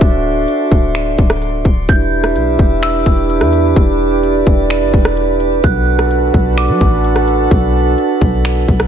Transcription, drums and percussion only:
0, 0, Header, 1, 2, 480
1, 0, Start_track
1, 0, Tempo, 468750
1, 13, Time_signature, 4, 2, 24, 8
1, 9085, End_track
2, 0, Start_track
2, 0, Title_t, "Drums"
2, 11, Note_on_c, 9, 42, 89
2, 12, Note_on_c, 9, 36, 121
2, 113, Note_off_c, 9, 42, 0
2, 115, Note_off_c, 9, 36, 0
2, 492, Note_on_c, 9, 42, 69
2, 595, Note_off_c, 9, 42, 0
2, 731, Note_on_c, 9, 46, 60
2, 733, Note_on_c, 9, 36, 91
2, 834, Note_off_c, 9, 46, 0
2, 835, Note_off_c, 9, 36, 0
2, 970, Note_on_c, 9, 42, 80
2, 972, Note_on_c, 9, 26, 123
2, 1073, Note_off_c, 9, 42, 0
2, 1074, Note_off_c, 9, 26, 0
2, 1214, Note_on_c, 9, 36, 93
2, 1214, Note_on_c, 9, 42, 75
2, 1316, Note_off_c, 9, 36, 0
2, 1317, Note_off_c, 9, 42, 0
2, 1330, Note_on_c, 9, 37, 98
2, 1432, Note_off_c, 9, 37, 0
2, 1454, Note_on_c, 9, 42, 75
2, 1556, Note_off_c, 9, 42, 0
2, 1691, Note_on_c, 9, 36, 95
2, 1692, Note_on_c, 9, 42, 70
2, 1793, Note_off_c, 9, 36, 0
2, 1794, Note_off_c, 9, 42, 0
2, 1933, Note_on_c, 9, 42, 87
2, 1934, Note_on_c, 9, 36, 122
2, 2035, Note_off_c, 9, 42, 0
2, 2036, Note_off_c, 9, 36, 0
2, 2291, Note_on_c, 9, 37, 89
2, 2393, Note_off_c, 9, 37, 0
2, 2415, Note_on_c, 9, 42, 74
2, 2517, Note_off_c, 9, 42, 0
2, 2654, Note_on_c, 9, 36, 95
2, 2756, Note_off_c, 9, 36, 0
2, 2893, Note_on_c, 9, 42, 79
2, 2895, Note_on_c, 9, 26, 125
2, 2995, Note_off_c, 9, 42, 0
2, 2997, Note_off_c, 9, 26, 0
2, 3135, Note_on_c, 9, 36, 93
2, 3136, Note_on_c, 9, 42, 76
2, 3237, Note_off_c, 9, 36, 0
2, 3239, Note_off_c, 9, 42, 0
2, 3376, Note_on_c, 9, 42, 76
2, 3478, Note_off_c, 9, 42, 0
2, 3492, Note_on_c, 9, 37, 84
2, 3595, Note_off_c, 9, 37, 0
2, 3613, Note_on_c, 9, 42, 71
2, 3715, Note_off_c, 9, 42, 0
2, 3855, Note_on_c, 9, 36, 120
2, 3855, Note_on_c, 9, 42, 88
2, 3957, Note_off_c, 9, 36, 0
2, 3957, Note_off_c, 9, 42, 0
2, 4336, Note_on_c, 9, 42, 69
2, 4439, Note_off_c, 9, 42, 0
2, 4574, Note_on_c, 9, 36, 92
2, 4677, Note_off_c, 9, 36, 0
2, 4814, Note_on_c, 9, 42, 78
2, 4816, Note_on_c, 9, 26, 123
2, 4916, Note_off_c, 9, 42, 0
2, 4918, Note_off_c, 9, 26, 0
2, 5055, Note_on_c, 9, 36, 95
2, 5056, Note_on_c, 9, 42, 75
2, 5157, Note_off_c, 9, 36, 0
2, 5159, Note_off_c, 9, 42, 0
2, 5172, Note_on_c, 9, 37, 100
2, 5274, Note_off_c, 9, 37, 0
2, 5294, Note_on_c, 9, 42, 75
2, 5397, Note_off_c, 9, 42, 0
2, 5532, Note_on_c, 9, 42, 70
2, 5635, Note_off_c, 9, 42, 0
2, 5774, Note_on_c, 9, 36, 121
2, 5774, Note_on_c, 9, 42, 84
2, 5876, Note_off_c, 9, 36, 0
2, 5876, Note_off_c, 9, 42, 0
2, 6133, Note_on_c, 9, 37, 89
2, 6235, Note_off_c, 9, 37, 0
2, 6255, Note_on_c, 9, 42, 73
2, 6357, Note_off_c, 9, 42, 0
2, 6493, Note_on_c, 9, 36, 92
2, 6596, Note_off_c, 9, 36, 0
2, 6732, Note_on_c, 9, 42, 83
2, 6734, Note_on_c, 9, 26, 121
2, 6834, Note_off_c, 9, 42, 0
2, 6836, Note_off_c, 9, 26, 0
2, 6973, Note_on_c, 9, 42, 72
2, 6974, Note_on_c, 9, 36, 93
2, 7076, Note_off_c, 9, 36, 0
2, 7076, Note_off_c, 9, 42, 0
2, 7213, Note_on_c, 9, 42, 72
2, 7316, Note_off_c, 9, 42, 0
2, 7329, Note_on_c, 9, 37, 86
2, 7432, Note_off_c, 9, 37, 0
2, 7451, Note_on_c, 9, 42, 72
2, 7554, Note_off_c, 9, 42, 0
2, 7692, Note_on_c, 9, 42, 86
2, 7693, Note_on_c, 9, 36, 123
2, 7795, Note_off_c, 9, 42, 0
2, 7796, Note_off_c, 9, 36, 0
2, 8173, Note_on_c, 9, 42, 73
2, 8276, Note_off_c, 9, 42, 0
2, 8410, Note_on_c, 9, 46, 64
2, 8412, Note_on_c, 9, 36, 93
2, 8512, Note_off_c, 9, 46, 0
2, 8515, Note_off_c, 9, 36, 0
2, 8650, Note_on_c, 9, 42, 78
2, 8652, Note_on_c, 9, 26, 124
2, 8753, Note_off_c, 9, 42, 0
2, 8754, Note_off_c, 9, 26, 0
2, 8893, Note_on_c, 9, 36, 93
2, 8893, Note_on_c, 9, 42, 77
2, 8995, Note_off_c, 9, 36, 0
2, 8995, Note_off_c, 9, 42, 0
2, 9008, Note_on_c, 9, 37, 99
2, 9085, Note_off_c, 9, 37, 0
2, 9085, End_track
0, 0, End_of_file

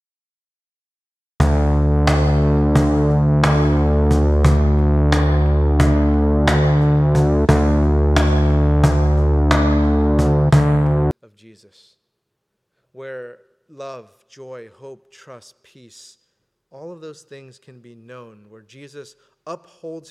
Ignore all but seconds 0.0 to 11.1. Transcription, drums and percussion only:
0, 0, Header, 1, 2, 480
1, 0, Start_track
1, 0, Tempo, 676437
1, 995, Time_signature, 9, 3, 24, 8
1, 7884, End_track
2, 0, Start_track
2, 0, Title_t, "Cajon"
2, 994, Note_on_c, 9, 36, 79
2, 1065, Note_off_c, 9, 36, 0
2, 1234, Note_on_c, 9, 38, 25
2, 1305, Note_off_c, 9, 38, 0
2, 1472, Note_on_c, 9, 38, 72
2, 1543, Note_off_c, 9, 38, 0
2, 1717, Note_on_c, 9, 38, 25
2, 1788, Note_off_c, 9, 38, 0
2, 1955, Note_on_c, 9, 36, 77
2, 2026, Note_off_c, 9, 36, 0
2, 2198, Note_on_c, 9, 38, 25
2, 2269, Note_off_c, 9, 38, 0
2, 2438, Note_on_c, 9, 38, 77
2, 2509, Note_off_c, 9, 38, 0
2, 2676, Note_on_c, 9, 38, 27
2, 2747, Note_off_c, 9, 38, 0
2, 2915, Note_on_c, 9, 36, 49
2, 2986, Note_off_c, 9, 36, 0
2, 3155, Note_on_c, 9, 36, 82
2, 3225, Note_off_c, 9, 36, 0
2, 3399, Note_on_c, 9, 38, 24
2, 3470, Note_off_c, 9, 38, 0
2, 3636, Note_on_c, 9, 38, 78
2, 3707, Note_off_c, 9, 38, 0
2, 3875, Note_on_c, 9, 38, 22
2, 3946, Note_off_c, 9, 38, 0
2, 4114, Note_on_c, 9, 36, 84
2, 4185, Note_off_c, 9, 36, 0
2, 4356, Note_on_c, 9, 38, 22
2, 4427, Note_off_c, 9, 38, 0
2, 4595, Note_on_c, 9, 38, 82
2, 4666, Note_off_c, 9, 38, 0
2, 4836, Note_on_c, 9, 38, 27
2, 4907, Note_off_c, 9, 38, 0
2, 5073, Note_on_c, 9, 36, 50
2, 5144, Note_off_c, 9, 36, 0
2, 5313, Note_on_c, 9, 36, 84
2, 5384, Note_off_c, 9, 36, 0
2, 5555, Note_on_c, 9, 38, 25
2, 5626, Note_off_c, 9, 38, 0
2, 5794, Note_on_c, 9, 38, 78
2, 5865, Note_off_c, 9, 38, 0
2, 6034, Note_on_c, 9, 38, 25
2, 6105, Note_off_c, 9, 38, 0
2, 6270, Note_on_c, 9, 36, 82
2, 6341, Note_off_c, 9, 36, 0
2, 6511, Note_on_c, 9, 38, 27
2, 6582, Note_off_c, 9, 38, 0
2, 6748, Note_on_c, 9, 38, 79
2, 6819, Note_off_c, 9, 38, 0
2, 6989, Note_on_c, 9, 38, 28
2, 7060, Note_off_c, 9, 38, 0
2, 7229, Note_on_c, 9, 36, 54
2, 7300, Note_off_c, 9, 36, 0
2, 7468, Note_on_c, 9, 36, 88
2, 7539, Note_off_c, 9, 36, 0
2, 7708, Note_on_c, 9, 38, 25
2, 7779, Note_off_c, 9, 38, 0
2, 7884, End_track
0, 0, End_of_file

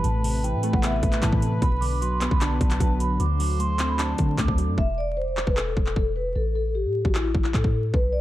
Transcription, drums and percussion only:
0, 0, Header, 1, 2, 480
1, 0, Start_track
1, 0, Tempo, 394737
1, 51, Time_signature, 4, 2, 24, 8
1, 9975, End_track
2, 0, Start_track
2, 0, Title_t, "Drums"
2, 50, Note_on_c, 9, 42, 70
2, 172, Note_off_c, 9, 42, 0
2, 294, Note_on_c, 9, 46, 88
2, 416, Note_off_c, 9, 46, 0
2, 538, Note_on_c, 9, 42, 73
2, 659, Note_off_c, 9, 42, 0
2, 767, Note_on_c, 9, 42, 84
2, 888, Note_off_c, 9, 42, 0
2, 892, Note_on_c, 9, 36, 97
2, 1012, Note_on_c, 9, 39, 118
2, 1013, Note_off_c, 9, 36, 0
2, 1013, Note_on_c, 9, 42, 91
2, 1133, Note_off_c, 9, 39, 0
2, 1135, Note_off_c, 9, 42, 0
2, 1251, Note_on_c, 9, 36, 100
2, 1251, Note_on_c, 9, 42, 76
2, 1370, Note_off_c, 9, 42, 0
2, 1370, Note_on_c, 9, 39, 70
2, 1370, Note_on_c, 9, 42, 47
2, 1373, Note_off_c, 9, 36, 0
2, 1490, Note_on_c, 9, 36, 96
2, 1491, Note_off_c, 9, 39, 0
2, 1491, Note_on_c, 9, 39, 101
2, 1492, Note_off_c, 9, 42, 0
2, 1492, Note_on_c, 9, 42, 88
2, 1611, Note_off_c, 9, 36, 0
2, 1611, Note_on_c, 9, 36, 96
2, 1612, Note_off_c, 9, 39, 0
2, 1614, Note_off_c, 9, 42, 0
2, 1731, Note_on_c, 9, 42, 78
2, 1733, Note_off_c, 9, 36, 0
2, 1853, Note_off_c, 9, 42, 0
2, 1971, Note_on_c, 9, 36, 106
2, 1971, Note_on_c, 9, 42, 68
2, 2092, Note_off_c, 9, 36, 0
2, 2092, Note_off_c, 9, 42, 0
2, 2214, Note_on_c, 9, 46, 83
2, 2336, Note_off_c, 9, 46, 0
2, 2458, Note_on_c, 9, 42, 74
2, 2579, Note_off_c, 9, 42, 0
2, 2686, Note_on_c, 9, 42, 86
2, 2691, Note_on_c, 9, 39, 101
2, 2808, Note_off_c, 9, 42, 0
2, 2812, Note_off_c, 9, 39, 0
2, 2812, Note_on_c, 9, 36, 101
2, 2932, Note_on_c, 9, 39, 115
2, 2933, Note_off_c, 9, 36, 0
2, 2933, Note_on_c, 9, 42, 93
2, 3053, Note_off_c, 9, 39, 0
2, 3055, Note_off_c, 9, 42, 0
2, 3171, Note_on_c, 9, 36, 98
2, 3171, Note_on_c, 9, 42, 76
2, 3291, Note_off_c, 9, 42, 0
2, 3291, Note_on_c, 9, 39, 71
2, 3291, Note_on_c, 9, 42, 48
2, 3293, Note_off_c, 9, 36, 0
2, 3410, Note_on_c, 9, 36, 92
2, 3412, Note_off_c, 9, 39, 0
2, 3412, Note_off_c, 9, 42, 0
2, 3412, Note_on_c, 9, 42, 90
2, 3531, Note_off_c, 9, 36, 0
2, 3533, Note_off_c, 9, 42, 0
2, 3652, Note_on_c, 9, 42, 79
2, 3773, Note_off_c, 9, 42, 0
2, 3891, Note_on_c, 9, 42, 69
2, 4012, Note_off_c, 9, 42, 0
2, 4134, Note_on_c, 9, 46, 87
2, 4256, Note_off_c, 9, 46, 0
2, 4377, Note_on_c, 9, 42, 74
2, 4499, Note_off_c, 9, 42, 0
2, 4606, Note_on_c, 9, 42, 85
2, 4610, Note_on_c, 9, 39, 102
2, 4727, Note_off_c, 9, 42, 0
2, 4732, Note_off_c, 9, 39, 0
2, 4851, Note_on_c, 9, 39, 119
2, 4853, Note_on_c, 9, 42, 92
2, 4973, Note_off_c, 9, 39, 0
2, 4974, Note_off_c, 9, 42, 0
2, 5085, Note_on_c, 9, 42, 78
2, 5091, Note_on_c, 9, 36, 97
2, 5207, Note_off_c, 9, 42, 0
2, 5213, Note_off_c, 9, 36, 0
2, 5329, Note_on_c, 9, 36, 94
2, 5330, Note_on_c, 9, 39, 101
2, 5331, Note_on_c, 9, 42, 91
2, 5451, Note_off_c, 9, 36, 0
2, 5451, Note_on_c, 9, 36, 93
2, 5452, Note_off_c, 9, 39, 0
2, 5453, Note_off_c, 9, 42, 0
2, 5571, Note_on_c, 9, 42, 78
2, 5573, Note_off_c, 9, 36, 0
2, 5693, Note_off_c, 9, 42, 0
2, 5810, Note_on_c, 9, 36, 108
2, 5932, Note_off_c, 9, 36, 0
2, 6531, Note_on_c, 9, 39, 98
2, 6652, Note_on_c, 9, 36, 97
2, 6653, Note_off_c, 9, 39, 0
2, 6772, Note_on_c, 9, 39, 114
2, 6774, Note_off_c, 9, 36, 0
2, 6894, Note_off_c, 9, 39, 0
2, 7012, Note_on_c, 9, 36, 95
2, 7131, Note_on_c, 9, 39, 69
2, 7133, Note_off_c, 9, 36, 0
2, 7250, Note_on_c, 9, 36, 91
2, 7253, Note_off_c, 9, 39, 0
2, 7372, Note_off_c, 9, 36, 0
2, 8572, Note_on_c, 9, 36, 98
2, 8692, Note_on_c, 9, 39, 118
2, 8694, Note_off_c, 9, 36, 0
2, 8813, Note_off_c, 9, 39, 0
2, 8932, Note_on_c, 9, 36, 94
2, 9051, Note_on_c, 9, 39, 67
2, 9053, Note_off_c, 9, 36, 0
2, 9170, Note_on_c, 9, 36, 88
2, 9171, Note_off_c, 9, 39, 0
2, 9171, Note_on_c, 9, 39, 99
2, 9291, Note_off_c, 9, 36, 0
2, 9292, Note_off_c, 9, 39, 0
2, 9292, Note_on_c, 9, 36, 96
2, 9413, Note_off_c, 9, 36, 0
2, 9651, Note_on_c, 9, 36, 111
2, 9773, Note_off_c, 9, 36, 0
2, 9975, End_track
0, 0, End_of_file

